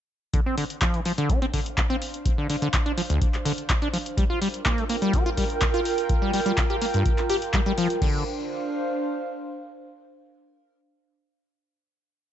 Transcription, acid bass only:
0, 0, Header, 1, 2, 480
1, 0, Start_track
1, 0, Key_signature, -1, "minor"
1, 0, Tempo, 480000
1, 337, Time_signature, 4, 2, 24, 8
1, 12323, End_track
2, 0, Start_track
2, 0, Title_t, "Acid bass"
2, 0, Program_c, 0, 38
2, 335, Note_on_c, 0, 50, 75
2, 404, Note_off_c, 0, 50, 0
2, 462, Note_on_c, 0, 60, 70
2, 557, Note_off_c, 0, 60, 0
2, 576, Note_on_c, 0, 50, 76
2, 645, Note_off_c, 0, 50, 0
2, 816, Note_on_c, 0, 53, 75
2, 941, Note_on_c, 0, 52, 73
2, 956, Note_off_c, 0, 53, 0
2, 1005, Note_off_c, 0, 52, 0
2, 1056, Note_on_c, 0, 53, 77
2, 1125, Note_off_c, 0, 53, 0
2, 1181, Note_on_c, 0, 50, 106
2, 1295, Note_on_c, 0, 62, 80
2, 1310, Note_off_c, 0, 50, 0
2, 1399, Note_off_c, 0, 62, 0
2, 1420, Note_on_c, 0, 60, 102
2, 1459, Note_off_c, 0, 60, 0
2, 1536, Note_on_c, 0, 50, 75
2, 1605, Note_off_c, 0, 50, 0
2, 1899, Note_on_c, 0, 60, 100
2, 1964, Note_off_c, 0, 60, 0
2, 2379, Note_on_c, 0, 50, 73
2, 2476, Note_off_c, 0, 50, 0
2, 2495, Note_on_c, 0, 50, 80
2, 2564, Note_off_c, 0, 50, 0
2, 2619, Note_on_c, 0, 50, 100
2, 2684, Note_off_c, 0, 50, 0
2, 2859, Note_on_c, 0, 62, 78
2, 2924, Note_off_c, 0, 62, 0
2, 2975, Note_on_c, 0, 53, 77
2, 3017, Note_off_c, 0, 53, 0
2, 3099, Note_on_c, 0, 38, 103
2, 3195, Note_off_c, 0, 38, 0
2, 3454, Note_on_c, 0, 50, 99
2, 3524, Note_off_c, 0, 50, 0
2, 3820, Note_on_c, 0, 62, 79
2, 3884, Note_off_c, 0, 62, 0
2, 3934, Note_on_c, 0, 53, 73
2, 3977, Note_off_c, 0, 53, 0
2, 4174, Note_on_c, 0, 55, 84
2, 4244, Note_off_c, 0, 55, 0
2, 4299, Note_on_c, 0, 65, 74
2, 4396, Note_off_c, 0, 65, 0
2, 4415, Note_on_c, 0, 55, 77
2, 4484, Note_off_c, 0, 55, 0
2, 4652, Note_on_c, 0, 58, 79
2, 4778, Note_on_c, 0, 57, 76
2, 4793, Note_off_c, 0, 58, 0
2, 4843, Note_off_c, 0, 57, 0
2, 4894, Note_on_c, 0, 58, 77
2, 4964, Note_off_c, 0, 58, 0
2, 5020, Note_on_c, 0, 55, 106
2, 5136, Note_on_c, 0, 67, 81
2, 5151, Note_off_c, 0, 55, 0
2, 5239, Note_off_c, 0, 67, 0
2, 5259, Note_on_c, 0, 65, 101
2, 5299, Note_off_c, 0, 65, 0
2, 5376, Note_on_c, 0, 55, 77
2, 5445, Note_off_c, 0, 55, 0
2, 5741, Note_on_c, 0, 65, 102
2, 5805, Note_off_c, 0, 65, 0
2, 6220, Note_on_c, 0, 55, 74
2, 6316, Note_off_c, 0, 55, 0
2, 6336, Note_on_c, 0, 55, 81
2, 6405, Note_off_c, 0, 55, 0
2, 6458, Note_on_c, 0, 55, 106
2, 6523, Note_off_c, 0, 55, 0
2, 6701, Note_on_c, 0, 67, 78
2, 6764, Note_off_c, 0, 67, 0
2, 6816, Note_on_c, 0, 58, 79
2, 6858, Note_off_c, 0, 58, 0
2, 6942, Note_on_c, 0, 43, 107
2, 7037, Note_off_c, 0, 43, 0
2, 7297, Note_on_c, 0, 67, 101
2, 7365, Note_off_c, 0, 67, 0
2, 7537, Note_on_c, 0, 55, 94
2, 7605, Note_off_c, 0, 55, 0
2, 7662, Note_on_c, 0, 55, 107
2, 7725, Note_off_c, 0, 55, 0
2, 7778, Note_on_c, 0, 53, 102
2, 7880, Note_off_c, 0, 53, 0
2, 8018, Note_on_c, 0, 50, 88
2, 8240, Note_off_c, 0, 50, 0
2, 12323, End_track
0, 0, End_of_file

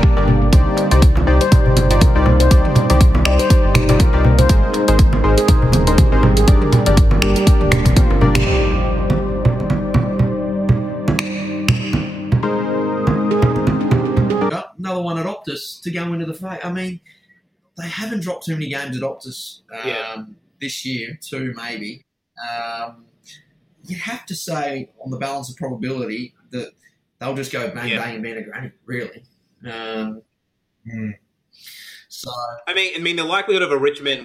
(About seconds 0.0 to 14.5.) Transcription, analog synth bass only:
0, 0, Header, 1, 2, 480
1, 0, Start_track
1, 0, Key_signature, -3, "minor"
1, 0, Tempo, 495868
1, 510, Time_signature, 4, 2, 24, 8
1, 14034, End_track
2, 0, Start_track
2, 0, Title_t, "Analog synth bass"
2, 0, Program_c, 0, 38
2, 164, Note_on_c, 0, 31, 84
2, 482, Note_off_c, 0, 31, 0
2, 509, Note_on_c, 0, 36, 98
2, 622, Note_off_c, 0, 36, 0
2, 884, Note_on_c, 0, 36, 100
2, 1202, Note_off_c, 0, 36, 0
2, 1228, Note_on_c, 0, 36, 104
2, 1341, Note_off_c, 0, 36, 0
2, 1604, Note_on_c, 0, 31, 83
2, 1922, Note_off_c, 0, 31, 0
2, 2084, Note_on_c, 0, 36, 87
2, 2402, Note_off_c, 0, 36, 0
2, 2429, Note_on_c, 0, 36, 98
2, 2542, Note_off_c, 0, 36, 0
2, 2807, Note_on_c, 0, 36, 100
2, 3123, Note_off_c, 0, 36, 0
2, 3150, Note_on_c, 0, 36, 105
2, 3262, Note_off_c, 0, 36, 0
2, 3524, Note_on_c, 0, 31, 86
2, 3842, Note_off_c, 0, 31, 0
2, 4004, Note_on_c, 0, 36, 88
2, 4322, Note_off_c, 0, 36, 0
2, 4350, Note_on_c, 0, 32, 97
2, 4462, Note_off_c, 0, 32, 0
2, 4725, Note_on_c, 0, 32, 100
2, 5042, Note_off_c, 0, 32, 0
2, 5069, Note_on_c, 0, 32, 108
2, 5182, Note_off_c, 0, 32, 0
2, 5444, Note_on_c, 0, 27, 83
2, 5762, Note_off_c, 0, 27, 0
2, 5923, Note_on_c, 0, 32, 86
2, 6241, Note_off_c, 0, 32, 0
2, 6270, Note_on_c, 0, 31, 95
2, 6383, Note_off_c, 0, 31, 0
2, 6644, Note_on_c, 0, 31, 98
2, 6962, Note_off_c, 0, 31, 0
2, 6989, Note_on_c, 0, 31, 105
2, 7102, Note_off_c, 0, 31, 0
2, 7364, Note_on_c, 0, 26, 84
2, 7682, Note_off_c, 0, 26, 0
2, 7842, Note_on_c, 0, 31, 100
2, 8161, Note_off_c, 0, 31, 0
2, 14034, End_track
0, 0, End_of_file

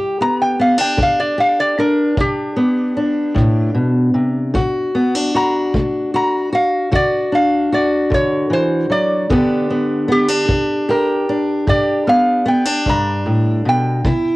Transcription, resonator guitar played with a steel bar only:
0, 0, Header, 1, 2, 480
1, 0, Start_track
1, 0, Tempo, 791557
1, 2759, Time_signature, 12, 3, 24, 8
1, 8707, End_track
2, 0, Start_track
2, 0, Title_t, "Resonator guitar played with a steel bar"
2, 0, Program_c, 0, 25
2, 134, Note_on_c, 0, 82, 90
2, 241, Note_off_c, 0, 82, 0
2, 253, Note_on_c, 0, 79, 78
2, 361, Note_off_c, 0, 79, 0
2, 372, Note_on_c, 0, 77, 73
2, 481, Note_off_c, 0, 77, 0
2, 489, Note_on_c, 0, 79, 70
2, 599, Note_off_c, 0, 79, 0
2, 622, Note_on_c, 0, 77, 78
2, 726, Note_off_c, 0, 77, 0
2, 726, Note_on_c, 0, 74, 77
2, 838, Note_off_c, 0, 74, 0
2, 850, Note_on_c, 0, 77, 83
2, 960, Note_off_c, 0, 77, 0
2, 969, Note_on_c, 0, 74, 81
2, 1080, Note_off_c, 0, 74, 0
2, 1088, Note_on_c, 0, 70, 70
2, 1316, Note_off_c, 0, 70, 0
2, 1335, Note_on_c, 0, 67, 84
2, 2263, Note_off_c, 0, 67, 0
2, 3253, Note_on_c, 0, 82, 87
2, 3479, Note_off_c, 0, 82, 0
2, 3733, Note_on_c, 0, 82, 84
2, 3959, Note_off_c, 0, 82, 0
2, 3971, Note_on_c, 0, 77, 67
2, 4198, Note_off_c, 0, 77, 0
2, 4216, Note_on_c, 0, 74, 85
2, 4441, Note_off_c, 0, 74, 0
2, 4456, Note_on_c, 0, 77, 74
2, 4681, Note_off_c, 0, 77, 0
2, 4694, Note_on_c, 0, 74, 68
2, 4920, Note_off_c, 0, 74, 0
2, 4936, Note_on_c, 0, 73, 82
2, 5160, Note_off_c, 0, 73, 0
2, 5173, Note_on_c, 0, 72, 75
2, 5399, Note_off_c, 0, 72, 0
2, 5406, Note_on_c, 0, 74, 82
2, 5635, Note_off_c, 0, 74, 0
2, 6135, Note_on_c, 0, 67, 86
2, 6592, Note_off_c, 0, 67, 0
2, 6613, Note_on_c, 0, 70, 71
2, 7070, Note_off_c, 0, 70, 0
2, 7091, Note_on_c, 0, 74, 78
2, 7316, Note_off_c, 0, 74, 0
2, 7332, Note_on_c, 0, 77, 84
2, 7557, Note_off_c, 0, 77, 0
2, 7569, Note_on_c, 0, 79, 76
2, 7795, Note_off_c, 0, 79, 0
2, 7819, Note_on_c, 0, 82, 80
2, 8272, Note_off_c, 0, 82, 0
2, 8301, Note_on_c, 0, 79, 86
2, 8707, Note_off_c, 0, 79, 0
2, 8707, End_track
0, 0, End_of_file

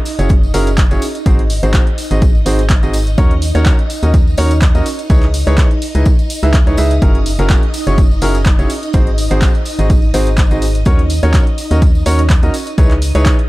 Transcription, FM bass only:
0, 0, Header, 1, 2, 480
1, 0, Start_track
1, 0, Tempo, 480000
1, 1259, Time_signature, 4, 2, 24, 8
1, 13485, End_track
2, 0, Start_track
2, 0, Title_t, "FM bass"
2, 0, Program_c, 0, 39
2, 189, Note_on_c, 0, 30, 96
2, 517, Note_off_c, 0, 30, 0
2, 540, Note_on_c, 0, 30, 97
2, 883, Note_off_c, 0, 30, 0
2, 910, Note_on_c, 0, 30, 91
2, 984, Note_off_c, 0, 30, 0
2, 1259, Note_on_c, 0, 32, 94
2, 1603, Note_off_c, 0, 32, 0
2, 1630, Note_on_c, 0, 32, 100
2, 1798, Note_off_c, 0, 32, 0
2, 2109, Note_on_c, 0, 32, 95
2, 2438, Note_off_c, 0, 32, 0
2, 2459, Note_on_c, 0, 32, 98
2, 2803, Note_off_c, 0, 32, 0
2, 2829, Note_on_c, 0, 32, 96
2, 3157, Note_off_c, 0, 32, 0
2, 3179, Note_on_c, 0, 39, 95
2, 3523, Note_off_c, 0, 39, 0
2, 3549, Note_on_c, 0, 39, 99
2, 3718, Note_off_c, 0, 39, 0
2, 4028, Note_on_c, 0, 39, 96
2, 4357, Note_off_c, 0, 39, 0
2, 4379, Note_on_c, 0, 39, 98
2, 4723, Note_off_c, 0, 39, 0
2, 4749, Note_on_c, 0, 39, 94
2, 4824, Note_off_c, 0, 39, 0
2, 5099, Note_on_c, 0, 37, 93
2, 5443, Note_off_c, 0, 37, 0
2, 5468, Note_on_c, 0, 37, 99
2, 5638, Note_off_c, 0, 37, 0
2, 5950, Note_on_c, 0, 37, 96
2, 6041, Note_off_c, 0, 37, 0
2, 6428, Note_on_c, 0, 37, 98
2, 6643, Note_off_c, 0, 37, 0
2, 6669, Note_on_c, 0, 37, 94
2, 6757, Note_off_c, 0, 37, 0
2, 6779, Note_on_c, 0, 37, 97
2, 6997, Note_off_c, 0, 37, 0
2, 7019, Note_on_c, 0, 30, 98
2, 7363, Note_off_c, 0, 30, 0
2, 7388, Note_on_c, 0, 30, 101
2, 7558, Note_off_c, 0, 30, 0
2, 7869, Note_on_c, 0, 30, 96
2, 8197, Note_off_c, 0, 30, 0
2, 8219, Note_on_c, 0, 30, 94
2, 8563, Note_off_c, 0, 30, 0
2, 8589, Note_on_c, 0, 30, 94
2, 8664, Note_off_c, 0, 30, 0
2, 8939, Note_on_c, 0, 32, 92
2, 9283, Note_off_c, 0, 32, 0
2, 9308, Note_on_c, 0, 32, 99
2, 9478, Note_off_c, 0, 32, 0
2, 9788, Note_on_c, 0, 32, 97
2, 10117, Note_off_c, 0, 32, 0
2, 10139, Note_on_c, 0, 32, 99
2, 10483, Note_off_c, 0, 32, 0
2, 10509, Note_on_c, 0, 32, 95
2, 10837, Note_off_c, 0, 32, 0
2, 10860, Note_on_c, 0, 39, 95
2, 11203, Note_off_c, 0, 39, 0
2, 11230, Note_on_c, 0, 39, 100
2, 11399, Note_off_c, 0, 39, 0
2, 11709, Note_on_c, 0, 39, 96
2, 12037, Note_off_c, 0, 39, 0
2, 12060, Note_on_c, 0, 39, 99
2, 12404, Note_off_c, 0, 39, 0
2, 12429, Note_on_c, 0, 39, 95
2, 12504, Note_off_c, 0, 39, 0
2, 12780, Note_on_c, 0, 37, 96
2, 13123, Note_off_c, 0, 37, 0
2, 13149, Note_on_c, 0, 37, 96
2, 13318, Note_off_c, 0, 37, 0
2, 13485, End_track
0, 0, End_of_file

